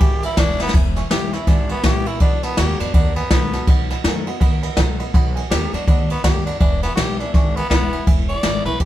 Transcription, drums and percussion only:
0.00 kick loud
0.00 ride loud
0.23 ride medium
0.37 kick medium
0.37 snare loud
0.37 ride loud
0.60 snare medium
0.69 snare medium
0.74 kick loud
0.74 crash loud
0.96 snare soft
0.96 ride medium
1.11 snare loud
1.11 ride medium
1.33 snare soft
1.33 ride medium
1.47 kick loud
1.47 snare soft
1.47 ride medium
1.69 ride medium
1.83 kick medium
1.83 snare loud
1.83 ride medium
2.06 ride medium
2.20 kick loud
2.20 ride medium
2.43 snare soft
2.43 ride medium
2.57 snare loud
2.57 ride loud
2.80 snare soft
2.80 ride medium
2.94 kick loud
2.94 ride medium
3.16 ride medium
3.30 kick medium
3.30 snare loud
3.30 ride medium
3.53 snare soft
3.53 ride medium
3.67 kick loud
3.67 ride medium
3.90 snare soft
3.90 ride medium
4.04 snare loud
4.04 ride medium
4.27 ride medium
4.41 kick loud
4.41 ride medium
4.63 ride medium
4.77 kick medium
4.77 snare loud
4.77 ride medium
5.00 ride medium
5.14 kick loud
5.14 ride medium
5.36 ride medium
5.51 snare loud
5.51 ride loud
5.74 snare soft
5.74 ride medium
5.88 kick loud
5.88 ride medium
6.10 ride medium
6.24 kick medium
6.24 snare loud
6.24 ride loud
6.47 ride medium
6.60 kick loud
6.60 ride medium
6.83 snare soft
6.83 ride medium
6.97 snare loud
6.97 ride medium
7.20 ride medium
7.34 kick loud
7.34 snare soft
7.34 ride medium
7.57 ride medium
7.71 kick medium
7.71 snare loud
7.71 ride medium
7.93 ride medium
8.07 kick loud
8.07 ride medium
8.29 ride medium
8.43 snare loud
8.43 ride medium
8.66 ride medium
8.80 kick loud
8.80 snare soft
8.80 ride loud

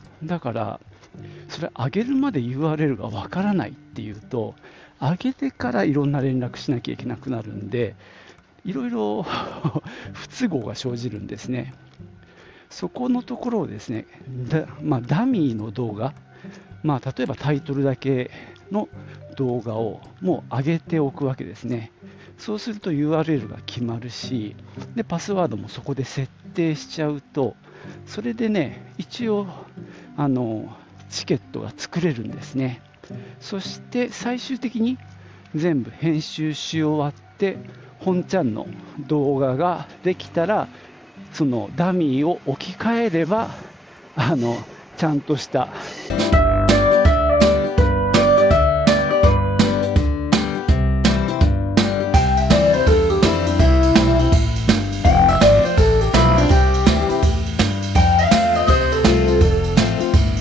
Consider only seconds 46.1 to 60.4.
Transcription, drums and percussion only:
46.20 snare medium
46.32 kick loud
46.32 closed hi-hat medium
46.69 snare loud
46.69 closed hi-hat medium
46.92 closed hi-hat medium
47.05 kick loud
47.05 closed hi-hat medium
47.41 snare loud
47.41 closed hi-hat medium
47.78 kick loud
47.78 closed hi-hat medium
48.14 snare loud
48.14 closed hi-hat medium
48.37 closed hi-hat medium
48.50 kick loud
48.50 closed hi-hat medium
48.87 snare loud
48.87 closed hi-hat medium
49.23 kick loud
49.23 closed hi-hat medium
49.59 snare loud
49.59 closed hi-hat medium
49.83 closed hi-hat medium
49.96 kick loud
49.96 closed hi-hat medium
50.33 snare loud
50.33 closed hi-hat medium
50.68 kick loud
50.68 closed hi-hat medium
51.05 snare loud
51.05 closed hi-hat medium
51.28 closed hi-hat medium
51.40 kick loud
51.40 closed hi-hat medium
51.77 snare loud
51.77 closed hi-hat medium
52.14 kick loud
52.14 crash medium
52.37 ride medium
52.50 snare loud
52.50 ride medium
52.73 ride medium
52.87 kick loud
52.87 ride medium
53.10 ride medium
53.23 snare loud
53.23 ride medium
53.46 ride medium
53.59 kick loud
53.59 ride medium
53.83 ride medium
53.95 snare loud
53.95 ride medium
54.19 ride medium
54.32 kick loud
54.32 ride medium
54.56 ride medium
54.69 snare loud
54.69 ride medium
54.92 ride medium
55.05 kick loud
55.05 ride medium
55.28 ride medium
55.41 snare loud
55.41 ride medium
55.65 ride medium
55.78 kick loud
55.78 ride medium
56.01 ride medium
56.14 snare loud
56.14 ride medium
56.38 ride medium
56.50 kick loud
56.50 ride medium
56.74 ride medium
56.87 snare loud
56.87 ride medium
57.10 ride medium
57.23 kick loud
57.23 ride medium
57.46 ride medium
57.59 snare loud
57.59 ride medium
57.82 ride medium
57.95 kick loud
57.95 ride medium
58.18 ride medium
58.31 snare loud
58.31 ride medium
58.55 ride medium
58.68 kick loud
58.68 ride medium
58.92 ride medium
59.05 snare loud
59.05 ride medium
59.28 ride medium
59.41 kick loud
59.41 ride medium
59.64 ride medium
59.77 snare loud
59.77 ride medium
60.00 ride medium
60.13 kick loud
60.13 ride medium
60.37 ride medium

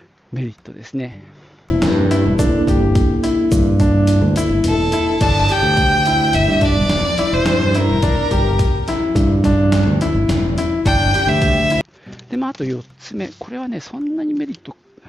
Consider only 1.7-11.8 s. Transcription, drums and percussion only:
1.82 snare loud
1.82 closed hi-hat medium
2.11 closed hi-hat medium
2.39 kick loud
2.39 closed hi-hat medium
2.39 shaker medium
2.67 kick medium
2.67 closed hi-hat medium
2.67 shaker soft
2.95 kick loud
2.95 closed hi-hat medium
3.24 closed hi-hat medium
3.52 kick loud
3.52 closed hi-hat medium
3.52 shaker soft
3.80 kick medium
3.80 closed hi-hat medium
3.80 shaker soft
4.07 closed hi-hat medium
4.36 closed hi-hat medium
4.36 shaker soft
4.64 closed hi-hat medium
4.92 closed hi-hat medium
5.21 kick medium
5.21 closed hi-hat medium
5.21 crash medium
5.49 closed hi-hat medium
5.77 kick medium
5.77 closed hi-hat medium
6.06 closed hi-hat medium
6.33 closed hi-hat medium
6.61 kick medium
6.61 closed hi-hat medium
6.89 snare medium
6.89 closed hi-hat medium
7.18 snare soft
7.18 closed hi-hat medium
7.46 snare loud
7.46 closed hi-hat medium
7.75 closed hi-hat medium
8.02 kick medium
8.02 closed hi-hat medium
8.31 kick medium
8.31 closed hi-hat medium
8.59 kick medium
8.59 closed hi-hat medium
8.88 snare soft
8.88 closed hi-hat medium
9.16 kick medium
9.16 snare soft
9.16 closed hi-hat medium
9.44 kick medium
9.44 snare soft
9.44 closed hi-hat medium
9.72 snare medium
9.72 closed hi-hat medium
10.01 closed hi-hat medium
10.29 snare medium
10.29 closed hi-hat medium
10.58 closed hi-hat medium
10.86 kick medium
10.86 closed hi-hat medium
11.14 snare soft
11.14 closed hi-hat medium
11.42 kick medium
11.42 snare soft
11.42 closed hi-hat medium
11.70 closed hi-hat medium

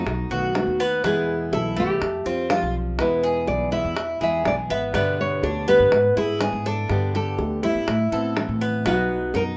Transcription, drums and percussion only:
0.07 high bongo medium
0.55 high bongo medium
0.55 low bongo medium
0.80 high bongo soft
1.04 high bongo medium
1.53 high bongo medium
2.02 high bongo medium
2.50 high bongo medium
2.50 low bongo medium
2.99 high bongo medium
3.23 high bongo soft
3.47 high bongo medium
3.72 high bongo soft
3.97 high bongo medium
4.45 high bongo medium
4.45 low bongo medium
4.70 high bongo soft
4.94 high bongo medium
5.43 high bongo medium
5.92 high bongo medium
6.41 high bongo medium
6.41 low bongo medium
6.90 high bongo medium
7.14 high bongo soft
7.39 high bongo medium
7.63 high bongo soft
7.88 high bongo medium
8.37 high bongo medium
8.37 low bongo medium
8.61 high bongo soft
8.86 high bongo medium
9.34 high bongo medium

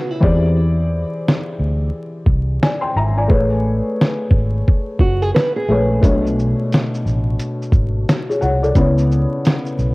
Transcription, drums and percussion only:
0.23 kick loud
1.28 snare loud
2.26 kick medium
2.63 snare loud
3.30 kick loud
4.01 snare loud
4.31 kick medium
4.68 kick medium
4.99 kick medium
5.36 snare loud
6.03 kick loud
6.03 closed hi-hat medium
6.03 shaker medium
6.27 shaker soft
6.39 shaker medium
6.72 snare loud
6.72 closed hi-hat medium
6.72 shaker medium
6.94 shaker soft
7.07 shaker soft
7.39 closed hi-hat medium
7.39 shaker medium
7.62 shaker soft
7.72 kick medium
7.72 shaker soft
8.09 snare loud
8.09 closed hi-hat medium
8.09 shaker medium
8.31 shaker soft
8.42 shaker medium
8.64 shaker soft
8.75 kick loud
8.75 closed hi-hat medium
8.75 shaker medium
8.98 shaker medium
9.11 shaker soft
9.45 snare loud
9.45 closed hi-hat medium
9.45 shaker medium
9.66 shaker soft
9.79 shaker soft

